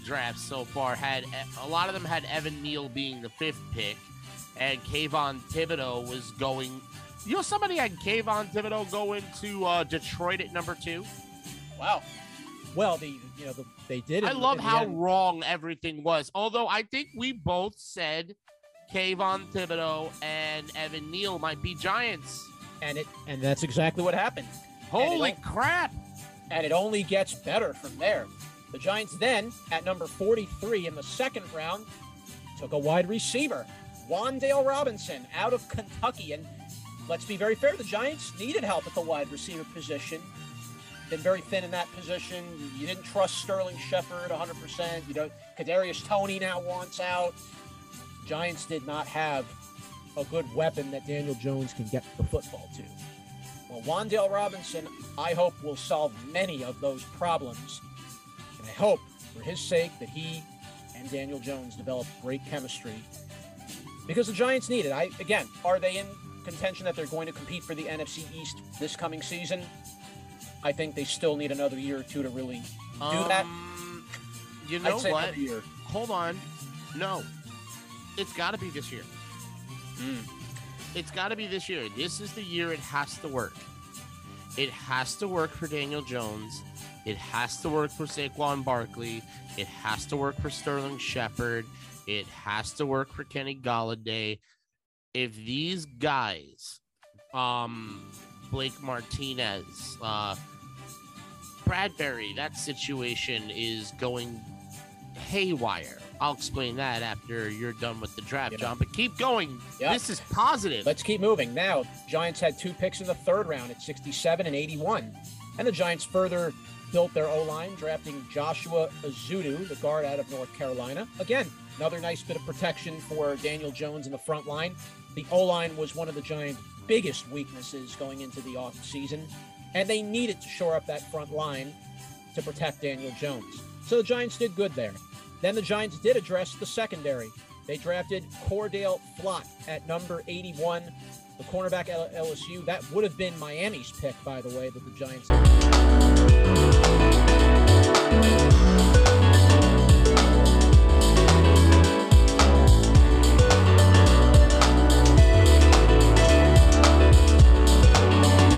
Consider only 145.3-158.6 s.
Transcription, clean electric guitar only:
145.45 146.26 D4 medium
145.45 146.26 F#4 medium
145.45 146.26 A4 medium
145.45 146.26 C#5 medium
146.28 146.68 E4 medium
146.28 146.68 F#4 medium
146.28 146.68 A4 medium
146.28 146.68 B4 medium
146.72 146.95 E4 medium
146.72 146.95 F#4 medium
146.72 146.95 A4 medium
146.72 146.95 B4 loud
147.00 147.13 E4 medium
147.00 147.13 F#4 medium
147.00 147.13 A4 medium
147.00 147.13 B4 medium
147.27 147.37 E4 loud
147.27 147.37 F#4 medium
147.27 147.37 A4 medium
147.27 147.37 B4 loud
147.39 147.56 E4 medium
147.39 147.56 F#4 medium
147.39 147.56 A4 medium
147.39 147.56 B4 medium
147.67 148.07 E4 medium
147.67 148.07 F#4 medium
147.67 148.07 A4 medium
147.67 148.07 D5 loud
148.11 148.20 E4 medium
148.11 148.20 F#4 medium
148.11 148.20 A4 medium
148.11 148.20 B4 loud
148.23 148.47 E4 medium
148.23 148.47 F#4 medium
148.23 148.47 A4 medium
148.23 148.47 B4 medium
148.51 148.91 D4 medium
148.51 148.91 F#4 medium
148.51 148.91 A4 medium
148.51 148.91 C#5 medium
148.94 149.17 D4 medium
148.94 149.17 F#4 medium
148.94 149.17 A4 medium
148.94 149.17 C#5 loud
149.22 149.35 D4 medium
149.22 149.35 F#4 medium
149.22 149.35 A4 medium
149.22 149.35 C#5 loud
149.50 149.59 D4 medium
149.50 149.59 F#4 medium
149.50 149.59 A4 medium
149.50 149.59 C#5 loud
149.61 149.78 D4 medium
149.61 149.78 F#4 medium
149.61 149.78 A4 medium
149.61 149.78 C#5 loud
149.89 150.70 D4 medium
149.89 150.70 F#4 medium
149.89 150.70 A4 medium
149.89 150.70 C#5 loud
150.73 151.13 E4 medium
150.73 151.13 G4 medium
150.73 151.13 B4 medium
150.73 151.13 C#5 medium
151.16 151.39 E4 medium
151.16 151.39 G4 medium
151.16 151.39 B4 medium
151.16 151.39 C#5 loud
151.44 151.57 E4 medium
151.44 151.57 G4 medium
151.44 151.57 B4 medium
151.44 151.57 C#5 loud
151.72 151.81 E4 loud
151.72 151.81 G4 medium
151.72 151.81 B4 medium
151.72 151.81 C#5 loud
151.84 152.00 E4 medium
151.84 152.00 G4 medium
151.84 152.00 B4 medium
151.84 152.00 C#5 medium
152.11 152.92 E4 medium
152.11 152.92 G4 medium
152.11 152.92 B4 medium
152.11 152.92 C#5 medium
152.95 153.35 D4 medium
152.95 153.35 F#4 medium
152.95 153.35 A4 medium
152.95 153.35 C#5 medium
153.39 153.61 D4 medium
153.39 153.61 F#4 medium
153.39 153.61 A4 medium
153.39 153.61 C#5 loud
153.66 153.79 D4 medium
153.66 153.79 F#4 medium
153.66 153.79 A4 medium
153.66 153.79 C#5 loud
153.94 154.04 D4 medium
153.94 154.04 F#4 medium
153.94 154.04 A4 medium
153.94 154.04 C#5 loud
154.06 154.23 D4 medium
154.06 154.23 F#4 medium
154.06 154.23 A4 medium
154.06 154.23 C#5 medium
154.34 155.15 D4 medium
154.34 155.15 F#4 medium
154.34 155.15 A4 medium
154.34 155.15 C#5 loud
155.17 155.57 E4 medium
155.17 155.57 F#4 medium
155.17 155.57 A4 medium
155.17 155.57 B4 medium
155.61 155.84 E4 medium
155.61 155.84 F#4 medium
155.61 155.84 A4 medium
155.61 155.84 B4 loud
155.89 156.02 E4 loud
155.89 156.02 F#4 medium
155.89 156.02 A4 medium
155.89 156.02 B4 medium
156.16 156.26 E4 loud
156.16 156.26 F#4 medium
156.16 156.26 A4 medium
156.16 156.26 B4 loud
156.28 156.45 E4 medium
156.28 156.45 F#4 medium
156.28 156.45 A4 medium
156.28 156.45 B4 medium
156.56 156.96 E4 loud
156.56 156.96 F#4 medium
156.56 156.96 A4 medium
156.56 156.96 D5 loud
157.00 157.09 E4 medium
157.00 157.09 F#4 medium
157.00 157.09 A4 medium
157.00 157.09 B4 loud
157.12 157.36 E4 medium
157.12 157.36 F#4 medium
157.12 157.36 A4 medium
157.12 157.36 B4 loud
157.39 157.80 D4 medium
157.39 157.80 F#4 medium
157.39 157.80 A4 medium
157.39 157.80 C#5 medium
157.83 158.06 D4 medium
157.83 158.06 F#4 medium
157.83 158.06 A4 medium
157.83 158.06 C#5 loud
158.11 158.24 D4 medium
158.11 158.24 F#4 medium
158.11 158.24 A4 medium
158.11 158.24 C#5 loud
158.39 158.48 D4 medium
158.39 158.48 F#4 medium
158.39 158.48 A4 medium
158.39 158.48 C#5 loud
158.51 158.58 D4 medium
158.51 158.58 F#4 medium
158.51 158.58 A4 medium
158.51 158.58 C#5 medium

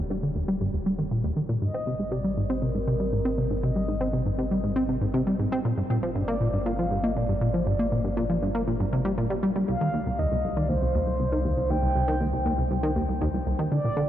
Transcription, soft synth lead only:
1.62 2.13 D#5 loud
2.12 2.52 D5 loud
2.50 2.64 C5 medium
2.63 3.63 A#4 loud
3.64 4.60 D#5 loud
6.15 6.67 D5 loud
6.66 7.05 F5 loud
7.03 7.17 D#5 loud
7.16 7.55 D5 loud
7.53 7.68 C5 medium
7.66 8.17 D5 medium
9.68 10.20 F5 loud
10.19 10.58 D#5 medium
10.56 10.70 D5 medium
10.69 11.72 C5 loud
11.70 12.71 G5 loud
13.71 14.09 D5 loud

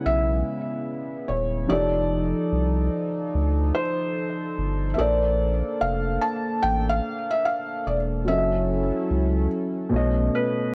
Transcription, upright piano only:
0.00 1.64 C#3 medium
0.00 1.65 C#4 medium
0.00 1.67 E4 medium
0.00 1.68 B4 medium
0.00 1.72 D5 medium
1.67 4.93 F3 medium
1.67 4.94 D#4 medium
1.67 4.95 G4 medium
1.72 4.96 A4 medium
1.72 4.97 D5 medium
4.96 8.22 A#3 medium
4.96 8.23 A4 medium
5.01 8.24 C5 medium
5.01 8.25 D5 medium
8.25 9.87 F#3 medium
8.25 9.88 C#4 medium
8.29 9.89 A4 medium
8.29 8.38 D#5 medium
8.38 9.94 E5 medium
9.89 10.74 B2 medium
9.89 10.74 A3 medium
9.94 10.74 C#5 medium
9.94 10.74 D#5 loud

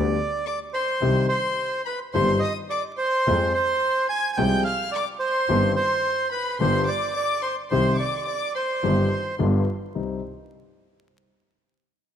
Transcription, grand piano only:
0.00 0.14 D2 medium
0.00 0.15 D3 medium
0.00 0.14 G3 medium
0.00 0.15 B3 medium
0.00 0.15 G4 medium
1.02 1.26 C2 medium
1.02 1.26 C3 medium
1.02 1.26 D#3 medium
1.02 1.26 G3 medium
1.02 1.26 C4 medium
1.02 1.26 G4 medium
2.14 2.38 G1 medium
2.14 2.39 G2 medium
2.14 2.38 D#3 medium
2.14 2.38 G3 medium
2.14 2.39 C4 medium
2.14 2.39 G4 medium
3.27 3.50 F2 medium
3.27 3.51 F3 medium
3.27 3.50 G#3 medium
3.27 3.50 C4 medium
3.27 3.51 G#4 medium
4.38 4.62 C2 medium
4.38 4.62 C3 medium
4.38 4.62 F3 medium
4.38 4.62 G#3 medium
4.38 4.62 C4 medium
4.38 4.62 G#4 medium
5.49 5.73 G1 medium
5.49 5.73 G2 medium
5.49 5.72 D#3 medium
5.49 5.73 G3 medium
5.49 5.73 C4 medium
5.49 5.73 G4 medium
6.61 6.84 G1 medium
6.61 6.84 G2 medium
6.61 6.84 D3 medium
6.61 6.84 G3 medium
6.61 6.84 B3 medium
6.61 6.84 G4 medium
7.72 7.95 C2 medium
7.72 7.95 C3 medium
7.72 7.95 D#3 medium
7.72 7.95 G3 medium
7.72 7.95 C4 medium
7.72 7.95 G4 medium
8.83 9.07 G1 medium
8.83 9.07 G2 medium
8.83 9.07 D#3 medium
8.83 9.07 G3 medium
8.83 9.07 C4 medium
8.83 9.07 G4 medium
9.39 9.63 G1 medium
9.39 9.63 G2 medium
9.39 9.63 D3 medium
9.39 9.63 G3 medium
9.39 9.63 B3 medium
9.39 9.63 F4 medium
9.95 10.19 C2 medium
9.95 10.19 G3 soft
9.95 10.19 C4 soft
9.95 10.19 D#4 medium

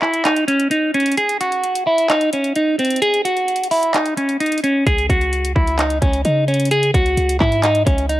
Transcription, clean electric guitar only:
0.02 0.22 E4 medium
0.25 0.45 D#4 medium
0.48 0.68 C#4 medium
0.71 0.91 D#4 medium
0.94 1.14 C#4 medium
1.18 1.37 G#4 loud
1.41 1.84 F#4 medium
1.87 2.07 E4 medium
2.10 2.30 D#4 loud
2.33 2.53 C#4 medium
2.56 2.76 D#4 medium
2.79 2.99 C4 medium
3.02 3.22 G#4 loud
3.25 3.68 F#4 medium
3.71 3.91 E4 medium
3.94 4.14 D#4 medium
4.17 4.37 C#4 medium
4.40 4.60 D#4 medium
4.64 4.84 C#4 medium
4.87 5.07 G#4 loud
5.10 5.53 F#4 medium
5.56 5.76 E4 medium
5.79 5.99 D#4 medium
6.02 6.22 C#4 medium
6.25 6.45 D#4 medium
6.48 6.68 C#4 medium
6.71 6.91 G#4 loud
6.94 7.38 F#4 medium
7.40 7.60 E4 medium
7.64 7.84 D#4 medium
7.86 8.06 C#4 medium
8.09 8.20 D#4 medium

